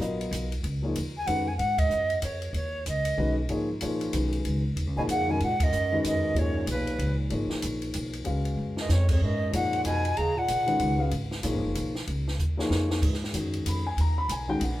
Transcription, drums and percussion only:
0.01 hi-hat pedal medium
0.21 ride soft
0.32 hi-hat pedal medium
0.32 ride medium
0.52 ride soft
0.64 ride medium
0.96 hi-hat pedal medium
0.96 ride medium
1.27 ride medium
1.59 ride soft
1.78 kick medium
1.78 ride medium
1.91 hi-hat pedal soft
2.10 ride soft
2.22 hi-hat pedal medium
2.22 ride medium
2.42 ride soft
2.54 ride soft
2.86 hi-hat pedal medium
2.86 ride medium
3.05 ride medium
3.49 ride soft
3.81 hi-hat pedal medium
3.81 ride medium
4.01 ride soft
4.13 hi-hat pedal medium
4.13 ride medium
4.33 ride soft
4.45 ride medium
4.77 ride soft
5.09 hi-hat pedal medium
5.09 ride medium
5.40 ride soft
5.60 kick medium
5.60 ride medium
5.73 hi-hat pedal medium
6.04 hi-hat pedal medium
6.04 ride medium
6.36 ride soft
6.67 hi-hat pedal soft
6.67 ride medium
6.87 ride soft
6.99 ride medium
7.30 ride soft
7.50 snare soft
7.62 hi-hat pedal medium
7.62 ride medium
7.82 ride soft
7.94 hi-hat pedal medium
7.94 ride medium
8.13 ride soft
8.25 ride soft
8.45 ride soft
8.77 snare medium
8.89 snare medium
8.89 hi-hat pedal medium
9.09 kick medium
9.09 crash medium
9.53 hi-hat pedal medium
9.53 ride medium
9.73 ride soft
9.85 hi-hat pedal medium
9.85 ride medium
10.05 ride soft
10.17 ride soft
10.48 hi-hat pedal medium
10.48 ride medium
10.68 ride soft
10.80 ride medium
11.11 ride medium
11.31 snare soft
11.43 hi-hat pedal medium
11.43 ride medium
11.75 hi-hat pedal medium
11.75 ride medium
11.95 snare soft
12.07 ride soft
12.28 snare soft
12.39 hi-hat pedal medium
12.59 snare medium
12.71 snare medium
12.91 snare medium
13.02 kick medium
13.02 crash medium
13.13 snare soft
13.24 snare soft
13.34 hi-hat pedal soft
13.34 ride medium
13.53 ride soft
13.66 hi-hat pedal medium
13.66 ride medium
13.98 ride medium
14.29 hi-hat pedal medium
14.29 ride medium
14.61 ride medium

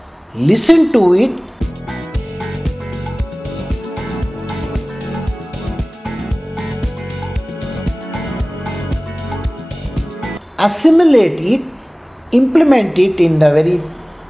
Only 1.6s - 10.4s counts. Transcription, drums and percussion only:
1.61 kick loud
1.61 snare loud
1.61 closed hi-hat medium
1.61 high conga medium
1.61 cabasa medium
1.75 closed hi-hat medium
1.75 cabasa soft
1.87 open hi-hat medium
1.87 high bongo medium
1.87 cabasa medium
1.87 high woodblock medium
2.02 closed hi-hat medium
2.02 high conga medium
2.02 cabasa soft
2.14 kick loud
2.14 closed hi-hat medium
2.14 crash medium
2.14 ride medium
2.14 low conga loud
2.14 cabasa medium
2.28 cabasa medium
2.40 open hi-hat loud
2.40 ride medium
2.40 high bongo medium
2.40 high conga medium
2.40 cabasa medium
2.40 high woodblock medium
2.54 closed hi-hat soft
2.54 cabasa medium
2.65 kick loud
2.65 snare loud
2.65 closed hi-hat medium
2.65 ride medium
2.65 cabasa medium
2.80 closed hi-hat medium
2.80 cabasa soft
2.92 open hi-hat loud
2.92 ride medium
2.92 high bongo medium
2.92 high conga medium
2.92 cabasa medium
3.06 closed hi-hat medium
3.06 cabasa soft
3.06 high woodblock medium
3.19 kick loud
3.19 closed hi-hat medium
3.19 ride medium
3.19 cabasa medium
3.32 closed hi-hat medium
3.32 high bongo medium
3.32 high conga loud
3.32 cabasa soft
3.44 open hi-hat loud
3.44 ride medium
3.44 low conga medium
3.44 cabasa medium
3.59 closed hi-hat medium
3.59 cabasa soft
3.70 kick loud
3.70 snare loud
3.70 closed hi-hat medium
3.70 ride medium
3.70 high conga medium
3.70 cabasa medium
3.84 closed hi-hat medium
3.84 high bongo medium
3.84 cabasa medium
3.96 open hi-hat medium
3.96 ride medium
3.96 cabasa medium
3.96 high woodblock medium
4.10 closed hi-hat medium
4.10 high conga medium
4.10 cabasa medium
4.22 kick loud
4.22 closed hi-hat medium
4.22 ride medium
4.22 high bongo medium
4.22 low conga loud
4.22 cabasa medium
4.38 cabasa medium
4.48 open hi-hat loud
4.48 ride medium
4.48 high conga medium
4.48 cabasa medium
4.48 high woodblock medium
4.63 closed hi-hat soft
4.63 cabasa medium
4.74 kick loud
4.74 snare loud
4.74 closed hi-hat medium
4.74 ride medium
4.74 high bongo medium
4.74 cabasa medium
4.88 closed hi-hat medium
4.88 cabasa soft
5.01 open hi-hat medium
5.01 ride medium
5.01 high conga medium
5.01 cabasa medium
5.14 closed hi-hat medium
5.14 high bongo soft
5.14 cabasa medium
5.14 high woodblock medium
5.27 kick loud
5.27 closed hi-hat medium
5.27 ride medium
5.27 cabasa medium
5.40 closed hi-hat medium
5.40 high conga loud
5.40 cabasa medium
5.53 open hi-hat loud
5.53 ride medium
5.53 low conga medium
5.53 cabasa medium
5.67 kick medium
5.67 closed hi-hat medium
5.67 high bongo medium
5.67 cabasa medium
5.79 kick loud
5.79 snare loud
5.79 closed hi-hat medium
5.79 ride medium
5.79 high conga medium
5.79 cabasa medium
5.93 closed hi-hat medium
5.93 cabasa medium
6.05 open hi-hat loud
6.05 ride medium
6.05 high bongo soft
6.05 cabasa medium
6.05 high woodblock medium
6.19 closed hi-hat medium
6.19 high conga medium
6.19 cabasa soft
6.31 kick loud
6.31 closed hi-hat medium
6.31 ride medium
6.31 low conga medium
6.31 cabasa medium
6.46 cabasa medium
6.56 open hi-hat loud
6.56 ride medium
6.56 high bongo medium
6.56 high conga medium
6.56 cabasa medium
6.56 high woodblock medium
6.71 closed hi-hat soft
6.71 cabasa medium
6.83 kick loud
6.83 snare loud
6.83 closed hi-hat medium
6.83 ride medium
6.83 cabasa medium
6.97 closed hi-hat medium
6.97 high bongo medium
6.97 cabasa medium
7.09 open hi-hat loud
7.09 ride medium
7.09 high conga medium
7.09 cabasa medium
7.22 closed hi-hat medium
7.22 cabasa soft
7.22 high woodblock medium
7.36 kick loud
7.36 closed hi-hat medium
7.36 ride medium
7.36 cabasa medium
7.49 closed hi-hat medium
7.49 high bongo medium
7.49 high conga loud
7.49 cabasa medium
7.60 open hi-hat loud
7.60 ride medium
7.60 low conga medium
7.60 cabasa medium
7.75 closed hi-hat medium
7.75 cabasa medium
7.86 kick loud
7.86 snare loud
7.86 closed hi-hat medium
7.86 ride medium
7.86 high bongo soft
7.86 high conga medium
7.86 cabasa soft
8.01 closed hi-hat medium
8.01 cabasa soft
8.13 open hi-hat loud
8.13 ride medium
8.13 cabasa medium
8.13 high woodblock medium
8.27 closed hi-hat soft
8.27 high conga loud
8.27 cabasa medium
8.39 kick loud
8.39 closed hi-hat medium
8.39 ride medium
8.39 high bongo medium
8.39 low conga medium
8.39 cabasa medium
8.55 cabasa medium
8.65 open hi-hat loud
8.65 ride medium
8.65 high conga loud
8.65 cabasa medium
8.65 high woodblock medium
8.80 closed hi-hat medium
8.80 high bongo medium
8.80 cabasa medium
8.91 kick loud
8.91 snare loud
8.91 closed hi-hat medium
8.91 ride medium
8.91 cabasa medium
9.05 closed hi-hat soft
9.05 cabasa medium
9.18 open hi-hat medium
9.18 ride medium
9.18 high conga medium
9.18 cabasa medium
9.32 closed hi-hat medium
9.32 high bongo medium
9.32 cabasa soft
9.32 high woodblock medium
9.44 kick loud
9.44 closed hi-hat medium
9.44 ride medium
9.44 cabasa medium
9.58 closed hi-hat medium
9.58 high conga loud
9.58 cabasa soft
9.70 open hi-hat loud
9.70 ride medium
9.70 high bongo soft
9.70 low conga medium
9.70 cabasa medium
9.84 kick medium
9.84 closed hi-hat medium
9.84 cabasa medium
9.96 kick loud
9.96 snare loud
9.96 closed hi-hat medium
9.96 ride medium
9.96 high conga medium
9.96 cabasa medium
10.10 closed hi-hat medium
10.10 cabasa medium
10.23 open hi-hat medium
10.23 ride medium
10.23 high bongo medium
10.23 cabasa medium
10.23 high woodblock medium

